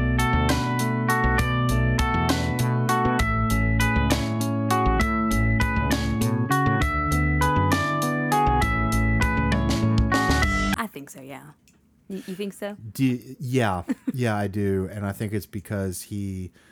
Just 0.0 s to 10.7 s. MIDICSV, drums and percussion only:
0, 0, Header, 1, 2, 480
1, 0, Start_track
1, 0, Key_signature, 3, "major"
1, 0, Tempo, 603015
1, 1104, Time_signature, 6, 3, 24, 8
1, 8551, End_track
2, 0, Start_track
2, 0, Title_t, "Drums"
2, 155, Note_on_c, 9, 42, 61
2, 235, Note_off_c, 9, 42, 0
2, 390, Note_on_c, 9, 42, 83
2, 398, Note_on_c, 9, 38, 104
2, 470, Note_off_c, 9, 42, 0
2, 478, Note_off_c, 9, 38, 0
2, 630, Note_on_c, 9, 42, 56
2, 709, Note_off_c, 9, 42, 0
2, 874, Note_on_c, 9, 42, 58
2, 953, Note_off_c, 9, 42, 0
2, 1107, Note_on_c, 9, 42, 77
2, 1108, Note_on_c, 9, 36, 97
2, 1186, Note_off_c, 9, 42, 0
2, 1188, Note_off_c, 9, 36, 0
2, 1344, Note_on_c, 9, 42, 53
2, 1424, Note_off_c, 9, 42, 0
2, 1583, Note_on_c, 9, 42, 62
2, 1586, Note_on_c, 9, 36, 83
2, 1663, Note_off_c, 9, 42, 0
2, 1666, Note_off_c, 9, 36, 0
2, 1824, Note_on_c, 9, 42, 84
2, 1832, Note_on_c, 9, 38, 102
2, 1903, Note_off_c, 9, 42, 0
2, 1911, Note_off_c, 9, 38, 0
2, 2060, Note_on_c, 9, 42, 58
2, 2140, Note_off_c, 9, 42, 0
2, 2300, Note_on_c, 9, 42, 61
2, 2380, Note_off_c, 9, 42, 0
2, 2541, Note_on_c, 9, 42, 75
2, 2545, Note_on_c, 9, 36, 91
2, 2620, Note_off_c, 9, 42, 0
2, 2625, Note_off_c, 9, 36, 0
2, 2786, Note_on_c, 9, 42, 57
2, 2866, Note_off_c, 9, 42, 0
2, 3029, Note_on_c, 9, 42, 68
2, 3109, Note_off_c, 9, 42, 0
2, 3268, Note_on_c, 9, 42, 89
2, 3276, Note_on_c, 9, 38, 104
2, 3348, Note_off_c, 9, 42, 0
2, 3356, Note_off_c, 9, 38, 0
2, 3511, Note_on_c, 9, 42, 52
2, 3590, Note_off_c, 9, 42, 0
2, 3745, Note_on_c, 9, 42, 59
2, 3825, Note_off_c, 9, 42, 0
2, 3987, Note_on_c, 9, 42, 75
2, 3988, Note_on_c, 9, 36, 103
2, 4067, Note_off_c, 9, 42, 0
2, 4068, Note_off_c, 9, 36, 0
2, 4230, Note_on_c, 9, 42, 53
2, 4309, Note_off_c, 9, 42, 0
2, 4468, Note_on_c, 9, 36, 84
2, 4470, Note_on_c, 9, 42, 57
2, 4548, Note_off_c, 9, 36, 0
2, 4549, Note_off_c, 9, 42, 0
2, 4708, Note_on_c, 9, 42, 84
2, 4716, Note_on_c, 9, 38, 117
2, 4787, Note_off_c, 9, 42, 0
2, 4795, Note_off_c, 9, 38, 0
2, 4948, Note_on_c, 9, 42, 60
2, 5028, Note_off_c, 9, 42, 0
2, 5188, Note_on_c, 9, 42, 54
2, 5268, Note_off_c, 9, 42, 0
2, 5427, Note_on_c, 9, 36, 107
2, 5430, Note_on_c, 9, 42, 76
2, 5506, Note_off_c, 9, 36, 0
2, 5509, Note_off_c, 9, 42, 0
2, 5666, Note_on_c, 9, 42, 56
2, 5746, Note_off_c, 9, 42, 0
2, 5906, Note_on_c, 9, 42, 69
2, 5986, Note_off_c, 9, 42, 0
2, 6142, Note_on_c, 9, 42, 89
2, 6150, Note_on_c, 9, 38, 105
2, 6222, Note_off_c, 9, 42, 0
2, 6230, Note_off_c, 9, 38, 0
2, 6383, Note_on_c, 9, 42, 58
2, 6462, Note_off_c, 9, 42, 0
2, 6622, Note_on_c, 9, 42, 59
2, 6701, Note_off_c, 9, 42, 0
2, 6861, Note_on_c, 9, 42, 81
2, 6863, Note_on_c, 9, 36, 96
2, 6940, Note_off_c, 9, 42, 0
2, 6943, Note_off_c, 9, 36, 0
2, 7102, Note_on_c, 9, 42, 59
2, 7182, Note_off_c, 9, 42, 0
2, 7341, Note_on_c, 9, 36, 83
2, 7342, Note_on_c, 9, 42, 57
2, 7421, Note_off_c, 9, 36, 0
2, 7422, Note_off_c, 9, 42, 0
2, 7578, Note_on_c, 9, 48, 62
2, 7658, Note_off_c, 9, 48, 0
2, 7713, Note_on_c, 9, 38, 46
2, 7793, Note_off_c, 9, 38, 0
2, 7944, Note_on_c, 9, 36, 56
2, 8024, Note_off_c, 9, 36, 0
2, 8071, Note_on_c, 9, 38, 79
2, 8151, Note_off_c, 9, 38, 0
2, 8195, Note_on_c, 9, 38, 69
2, 8274, Note_off_c, 9, 38, 0
2, 8303, Note_on_c, 9, 36, 118
2, 8303, Note_on_c, 9, 49, 108
2, 8382, Note_off_c, 9, 49, 0
2, 8383, Note_off_c, 9, 36, 0
2, 8551, End_track
0, 0, End_of_file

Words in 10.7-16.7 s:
I think so. Yeah. You, you think so? Do yeah, yeah, I do, and I think it's because he,